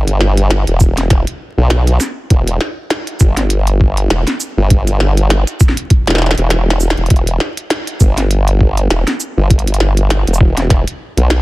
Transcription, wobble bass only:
Already playing: G1
0.68 E1
1.58 B1
2.31 E1
3.21 G1
4.11 E1
4.57 G1
6.08 E1
6.38 E1
6.98 E1
7.11 E1
8.01 G1
8.90 E1
9.37 G1
10.27 E1
11.17 B1

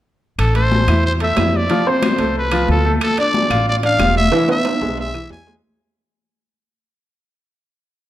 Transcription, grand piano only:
0.54 A3 A4
0.88 E4 E5
1.21 A3 A4
1.37 E4 E5
1.70 F3 F4
1.87 C4 C5
2.19 A3 A4
2.52 F3 F4
2.85 A3 A4
3.18 D4 D5
3.50 F4 F5
3.83 D4 D5
3.99 F4 F5
4.32 E3 E4
4.49 B3 B4
4.82 G#3 G#4
5.14 E3 E4
5.47 G#3 G#4

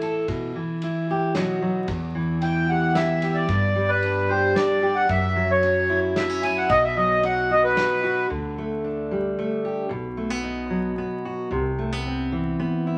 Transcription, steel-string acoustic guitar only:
Already playing: A2 E3 E4
0.03 A4
0.28 B2
0.55 E3
0.83 E4
1.11 G4
1.35 B2 F#3 B3 D#4 F#4
1.62 F#3
1.88 E2
2.15 E3
2.43 E4
2.70 G4
2.96 E4
3.23 G4
3.49 G2
3.75 G3
4.04 D4
4.30 G4
4.56 D4
4.83 G4
5.09 F#2
5.36 F#3
5.63 C#4
5.90 E4
6.16 B3
6.29 C#4
6.44 E4
6.69 B2
6.97 F#3
7.24 D#4
7.51 F#4
7.77 D#4
8.04 F#4
8.30 D3
8.58 A3
8.84 D4
9.11 G3
9.39 A3
9.65 G4
9.89 B2
10.17 A3
10.30 B3
10.44 D#4
10.70 F#3
10.98 B3
11.25 F#4
11.52 C3
11.78 A3
11.92 B3
12.06 C4
12.32 E3
12.60 B3
12.87 E4

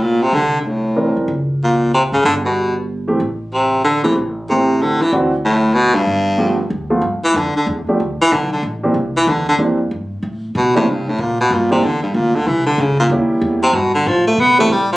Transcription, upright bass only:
Already playing: C2
0.33 C2
1.17 C2
1.28 C#2
2.12 G#1
2.25 G1
3.20 A1
4.15 A1
5.00 muted upright bass stroke
5.12 D2
5.96 muted upright bass stroke
6.07 G1
6.70 D2
7.01 G2
7.23 muted upright bass stroke
7.34 F2
7.55 muted upright bass stroke
7.67 E2
7.87 muted upright bass stroke
8.00 D2
8.21 muted upright bass stroke
8.32 B1
8.63 A1
8.94 C2
9.27 E2
9.59 F2
9.91 G2
10.23 A2
10.55 B2
10.86 C3
11.18 A#2
11.50 G2
11.83 E2
12.14 D2
12.47 C2
12.78 C#2
13.09 D#2
13.41 E2
13.73 G2
14.06 A2
14.38 B2
14.69 A2

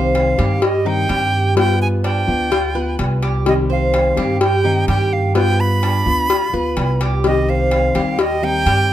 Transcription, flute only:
Already playing: F5
0.64 D#5
0.87 G5
1.58 G5
1.82 G#5
2.05 G5
3.48 D#5
3.72 F5
4.42 G5
4.89 G5
5.13 F5
5.36 G5
5.60 B5
7.26 D#5
7.50 F5
8.20 D#5
8.44 G5

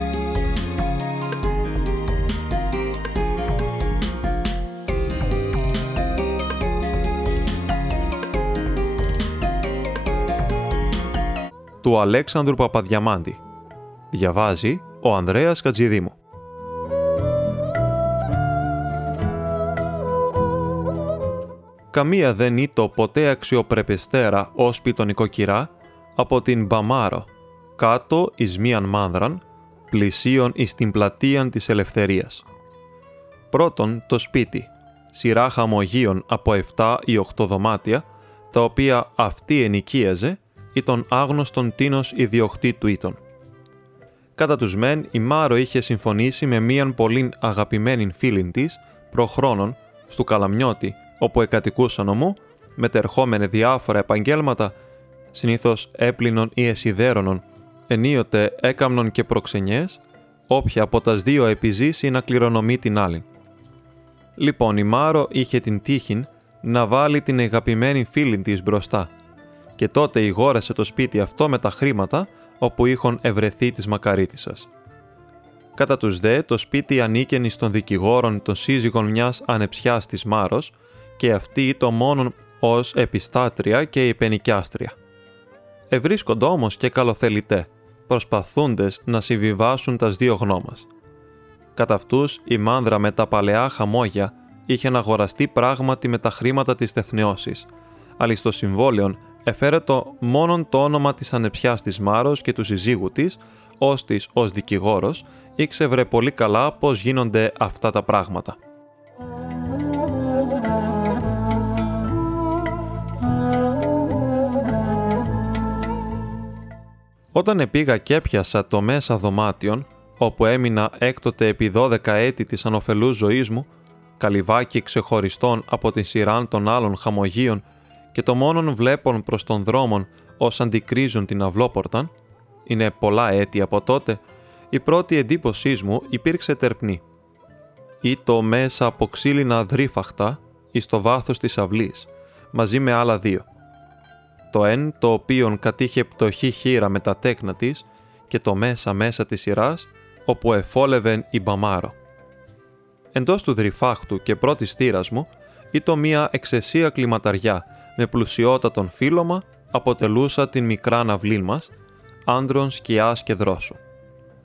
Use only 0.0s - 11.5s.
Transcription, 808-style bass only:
Already playing: C#2
0.35 C#2
0.57 F2
0.78 C#3
1.43 G#1
1.75 G#1
2.08 D#2
2.51 G#1
3.16 A#1
3.48 A#2
3.81 A#1
4.02 C#2
4.13 A#1
4.24 A#1
4.88 C2
5.21 G2
5.53 C3
5.96 C2
6.61 C#2
6.93 C#2
7.26 C#2
7.47 F2
7.69 C#3
7.90 C2
8.34 G#1
8.66 G#1
8.99 D#2
9.42 G#1
10.06 A#1
10.39 A#2
10.71 A#1
10.93 C#2
11.03 A#1
11.14 A#1

